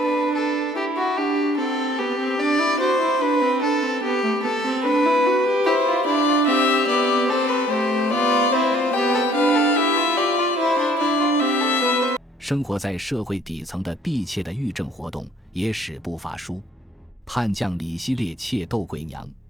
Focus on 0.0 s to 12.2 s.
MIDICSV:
0, 0, Header, 1, 4, 480
1, 0, Start_track
1, 0, Key_signature, 0, "major"
1, 0, Tempo, 818554
1, 1403, Time_signature, 4, 2, 24, 8
1, 7135, End_track
2, 0, Start_track
2, 0, Title_t, "Violin"
2, 0, Program_c, 0, 40
2, 3318, Note_on_c, 0, 72, 85
2, 3540, Note_off_c, 0, 72, 0
2, 3557, Note_on_c, 0, 74, 87
2, 3792, Note_off_c, 0, 74, 0
2, 3795, Note_on_c, 0, 76, 97
2, 4031, Note_off_c, 0, 76, 0
2, 4036, Note_on_c, 0, 74, 78
2, 4270, Note_off_c, 0, 74, 0
2, 4273, Note_on_c, 0, 72, 92
2, 4392, Note_on_c, 0, 71, 82
2, 4401, Note_off_c, 0, 72, 0
2, 4515, Note_on_c, 0, 72, 79
2, 4524, Note_off_c, 0, 71, 0
2, 4756, Note_on_c, 0, 74, 95
2, 4765, Note_off_c, 0, 72, 0
2, 4999, Note_on_c, 0, 72, 84
2, 5008, Note_off_c, 0, 74, 0
2, 5241, Note_on_c, 0, 79, 85
2, 5250, Note_off_c, 0, 72, 0
2, 5477, Note_off_c, 0, 79, 0
2, 5480, Note_on_c, 0, 77, 86
2, 5722, Note_on_c, 0, 76, 96
2, 5730, Note_off_c, 0, 77, 0
2, 5965, Note_on_c, 0, 74, 80
2, 5974, Note_off_c, 0, 76, 0
2, 6203, Note_off_c, 0, 74, 0
2, 6206, Note_on_c, 0, 72, 90
2, 6441, Note_off_c, 0, 72, 0
2, 6450, Note_on_c, 0, 74, 79
2, 6688, Note_on_c, 0, 76, 93
2, 6697, Note_off_c, 0, 74, 0
2, 7135, Note_off_c, 0, 76, 0
2, 7135, End_track
3, 0, Start_track
3, 0, Title_t, "Violin"
3, 0, Program_c, 1, 40
3, 0, Note_on_c, 1, 71, 82
3, 202, Note_off_c, 1, 71, 0
3, 205, Note_on_c, 1, 69, 70
3, 441, Note_off_c, 1, 69, 0
3, 446, Note_on_c, 1, 67, 84
3, 493, Note_off_c, 1, 67, 0
3, 566, Note_on_c, 1, 66, 80
3, 685, Note_on_c, 1, 67, 79
3, 694, Note_off_c, 1, 66, 0
3, 921, Note_off_c, 1, 67, 0
3, 924, Note_on_c, 1, 69, 84
3, 1165, Note_on_c, 1, 67, 80
3, 1174, Note_off_c, 1, 69, 0
3, 1403, Note_on_c, 1, 74, 93
3, 1412, Note_off_c, 1, 67, 0
3, 1641, Note_off_c, 1, 74, 0
3, 1645, Note_on_c, 1, 72, 84
3, 1885, Note_on_c, 1, 71, 91
3, 1894, Note_off_c, 1, 72, 0
3, 2122, Note_off_c, 1, 71, 0
3, 2125, Note_on_c, 1, 69, 84
3, 2357, Note_off_c, 1, 69, 0
3, 2366, Note_on_c, 1, 67, 93
3, 2597, Note_off_c, 1, 67, 0
3, 2601, Note_on_c, 1, 69, 90
3, 2835, Note_off_c, 1, 69, 0
3, 2839, Note_on_c, 1, 71, 95
3, 3308, Note_off_c, 1, 71, 0
3, 3320, Note_on_c, 1, 67, 83
3, 3367, Note_off_c, 1, 67, 0
3, 3438, Note_on_c, 1, 65, 71
3, 3555, Note_off_c, 1, 65, 0
3, 3557, Note_on_c, 1, 64, 67
3, 3674, Note_off_c, 1, 64, 0
3, 3680, Note_on_c, 1, 65, 62
3, 3727, Note_off_c, 1, 65, 0
3, 3801, Note_on_c, 1, 67, 85
3, 4280, Note_on_c, 1, 69, 73
3, 4289, Note_off_c, 1, 67, 0
3, 4515, Note_off_c, 1, 69, 0
3, 4519, Note_on_c, 1, 67, 71
3, 4754, Note_off_c, 1, 67, 0
3, 4763, Note_on_c, 1, 65, 80
3, 4996, Note_off_c, 1, 65, 0
3, 5003, Note_on_c, 1, 64, 78
3, 5124, Note_on_c, 1, 65, 68
3, 5133, Note_off_c, 1, 64, 0
3, 5241, Note_off_c, 1, 65, 0
3, 5244, Note_on_c, 1, 67, 87
3, 5360, Note_off_c, 1, 67, 0
3, 5363, Note_on_c, 1, 69, 70
3, 5410, Note_off_c, 1, 69, 0
3, 5483, Note_on_c, 1, 71, 81
3, 5603, Note_on_c, 1, 69, 68
3, 5612, Note_off_c, 1, 71, 0
3, 5727, Note_on_c, 1, 67, 69
3, 5736, Note_off_c, 1, 69, 0
3, 5846, Note_on_c, 1, 65, 74
3, 5855, Note_off_c, 1, 67, 0
3, 5964, Note_on_c, 1, 67, 69
3, 5973, Note_off_c, 1, 65, 0
3, 6084, Note_off_c, 1, 67, 0
3, 6087, Note_on_c, 1, 65, 70
3, 6134, Note_off_c, 1, 65, 0
3, 6204, Note_on_c, 1, 64, 81
3, 6322, Note_off_c, 1, 64, 0
3, 6328, Note_on_c, 1, 62, 71
3, 6442, Note_off_c, 1, 62, 0
3, 6446, Note_on_c, 1, 64, 74
3, 6563, Note_off_c, 1, 64, 0
3, 6566, Note_on_c, 1, 65, 62
3, 6613, Note_off_c, 1, 65, 0
3, 6688, Note_on_c, 1, 67, 68
3, 6809, Note_on_c, 1, 69, 77
3, 6818, Note_off_c, 1, 67, 0
3, 6927, Note_off_c, 1, 69, 0
3, 6931, Note_on_c, 1, 71, 76
3, 7050, Note_on_c, 1, 72, 70
3, 7059, Note_off_c, 1, 71, 0
3, 7135, Note_off_c, 1, 72, 0
3, 7135, End_track
4, 0, Start_track
4, 0, Title_t, "Viola"
4, 0, Program_c, 2, 41
4, 0, Note_on_c, 2, 62, 69
4, 438, Note_off_c, 2, 62, 0
4, 445, Note_on_c, 2, 64, 71
4, 689, Note_on_c, 2, 62, 62
4, 697, Note_off_c, 2, 64, 0
4, 924, Note_on_c, 2, 60, 62
4, 933, Note_off_c, 2, 62, 0
4, 1166, Note_on_c, 2, 59, 58
4, 1175, Note_off_c, 2, 60, 0
4, 1280, Note_off_c, 2, 59, 0
4, 1283, Note_on_c, 2, 60, 67
4, 1400, Note_off_c, 2, 60, 0
4, 1403, Note_on_c, 2, 62, 68
4, 1523, Note_on_c, 2, 64, 65
4, 1532, Note_off_c, 2, 62, 0
4, 1638, Note_off_c, 2, 64, 0
4, 1641, Note_on_c, 2, 66, 71
4, 1756, Note_off_c, 2, 66, 0
4, 1760, Note_on_c, 2, 64, 73
4, 1877, Note_off_c, 2, 64, 0
4, 1882, Note_on_c, 2, 62, 66
4, 2002, Note_on_c, 2, 60, 67
4, 2011, Note_off_c, 2, 62, 0
4, 2123, Note_on_c, 2, 62, 65
4, 2132, Note_off_c, 2, 60, 0
4, 2242, Note_on_c, 2, 60, 60
4, 2251, Note_off_c, 2, 62, 0
4, 2360, Note_off_c, 2, 60, 0
4, 2364, Note_on_c, 2, 59, 71
4, 2478, Note_off_c, 2, 59, 0
4, 2484, Note_on_c, 2, 57, 70
4, 2531, Note_off_c, 2, 57, 0
4, 2604, Note_on_c, 2, 59, 57
4, 2651, Note_off_c, 2, 59, 0
4, 2723, Note_on_c, 2, 60, 75
4, 2842, Note_on_c, 2, 62, 82
4, 2851, Note_off_c, 2, 60, 0
4, 2964, Note_on_c, 2, 64, 70
4, 2973, Note_off_c, 2, 62, 0
4, 3082, Note_on_c, 2, 66, 68
4, 3091, Note_off_c, 2, 64, 0
4, 3200, Note_off_c, 2, 66, 0
4, 3202, Note_on_c, 2, 67, 76
4, 3319, Note_on_c, 2, 64, 82
4, 3328, Note_off_c, 2, 67, 0
4, 3556, Note_off_c, 2, 64, 0
4, 3559, Note_on_c, 2, 62, 81
4, 3797, Note_on_c, 2, 60, 78
4, 3806, Note_off_c, 2, 62, 0
4, 4033, Note_off_c, 2, 60, 0
4, 4036, Note_on_c, 2, 59, 68
4, 4274, Note_on_c, 2, 60, 80
4, 4283, Note_off_c, 2, 59, 0
4, 4510, Note_off_c, 2, 60, 0
4, 4514, Note_on_c, 2, 57, 67
4, 4756, Note_on_c, 2, 59, 82
4, 4765, Note_off_c, 2, 57, 0
4, 4993, Note_off_c, 2, 59, 0
4, 4996, Note_on_c, 2, 60, 66
4, 5233, Note_off_c, 2, 60, 0
4, 5236, Note_on_c, 2, 59, 79
4, 5473, Note_off_c, 2, 59, 0
4, 5480, Note_on_c, 2, 62, 73
4, 5717, Note_off_c, 2, 62, 0
4, 5722, Note_on_c, 2, 64, 72
4, 5966, Note_on_c, 2, 65, 66
4, 5975, Note_off_c, 2, 64, 0
4, 6203, Note_off_c, 2, 65, 0
4, 6206, Note_on_c, 2, 64, 73
4, 6452, Note_on_c, 2, 62, 69
4, 6461, Note_off_c, 2, 64, 0
4, 6689, Note_on_c, 2, 60, 69
4, 6698, Note_off_c, 2, 62, 0
4, 6932, Note_on_c, 2, 59, 68
4, 6941, Note_off_c, 2, 60, 0
4, 7135, Note_off_c, 2, 59, 0
4, 7135, End_track
0, 0, End_of_file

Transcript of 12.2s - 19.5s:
生活在社会底层的婢妾的御政活动也史不乏书。叛将李希烈妾窦贵娘